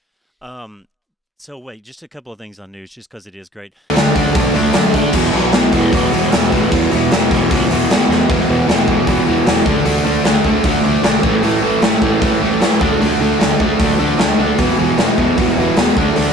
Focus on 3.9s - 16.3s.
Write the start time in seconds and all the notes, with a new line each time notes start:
3.95 D2 D3 A3 D4, snare, open hi-hat
4.14 D2 D3 A3 D4, kick, open hi-hat
4.35 B1 D3 A3 D4, kick, open hi-hat
4.54 D2 D3 A3 D4, open hi-hat
4.73 F#2 D3 A3 D4, snare, open hi-hat
4.94 D3 A3 D4, kick, open hi-hat
5.13 E1 E2 B2 E3, kick, crash
5.32 B1 E2 B2 E3, open hi-hat
5.52 B1 E2 B2 E3, snare, open hi-hat
5.72 E1 E2 B2 E3, kick, open hi-hat
5.93 E1 E2 B2 E3, kick, open hi-hat
6.12 E1 E2 B2 E3, open hi-hat
6.32 E1 E2 B2 E3, snare, open hi-hat
6.51 A1 E2 B2 E3, kick, open hi-hat
6.70 E1 E2 B2 E3, kick, open hi-hat
6.91 E1 E2 B2 E3, open hi-hat
7.11 E1 E2 B2 E3, snare, open hi-hat
7.31 E1 E2 B2 E3, kick, open hi-hat
7.50 C#2 E2 B2 E3, kick, open hi-hat
7.69 E1 E2 B2 E3, open hi-hat
7.89 G#1 E2 B2 E3, snare, open hi-hat
8.08 E2 B2 E3, snare
8.28 E1 E2 B2 E3, kick, open hi-hat
8.49 E1 E2 B2 E3
8.68 E1 E2 B2 E3, snare, open hi-hat
8.88 E1 E2 B2 E3, kick
9.07 E1 E2 B2 E3, kick, open hi-hat
9.27 E1 E2 B2 E3
9.46 E1 E2 B2 E3, snare, open hi-hat
9.65 D2 D3 A3 D4, kick
9.85 D2 D3 A3 D4, open hi-hat
10.04 D2 D3 A3 D4
10.25 D2 D3 A3 D4, snare, open hi-hat
10.44 D2 D3 A3 D4, kick
10.64 D2 D3 A3 D4, kick, open hi-hat
10.84 D2 D3 A3 D4
11.03 B1 D3 A3 D4, snare, open hi-hat
11.22 A1 A2 E3 A3, kick
11.42 A1 A2 E3 A3, open hi-hat
11.61 A1 A2 E3 A3
11.82 A1 A2 E3 A3, snare, open hi-hat
12.02 A1 A2 E3 A3, kick
12.21 A1 A2 E3 A3, kick, open hi-hat
12.41 A1 A2 E3 A3
12.60 A1 A2 E3 A3, snare, open hi-hat
12.81 D2 D3 A3 D4, kick
13.00 D2 D3 A3 D4, open hi-hat
13.20 D2 D3 A3 D4
13.39 D2 D3 A3 D4, snare, open hi-hat
13.59 D2 D3 A3 D4, kick
13.79 D2 D3 A3 D4, kick, open hi-hat
13.99 D2 D3 A3 D4
14.18 D2 D3 A3 D4, snare, open hi-hat
14.38 D2 D3 A3 D4
14.58 E1 E2 B2 E3, kick, open hi-hat
14.77 E1 E2 B2 E3
14.98 E1 E2 B2 E3, snare, open hi-hat
15.18 E1 E2 B2 E3, kick
15.37 E1 E2 B2 E3, kick, open hi-hat
15.57 E1 E2 B2 E3
15.77 E1 E2 B2 E3, snare, open hi-hat
15.96 D2 D3 A3 D4, kick
16.16 D2 D3 A3 D4, open hi-hat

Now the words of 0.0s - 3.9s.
Um, so wait, just a couple of things on news, just because it is great.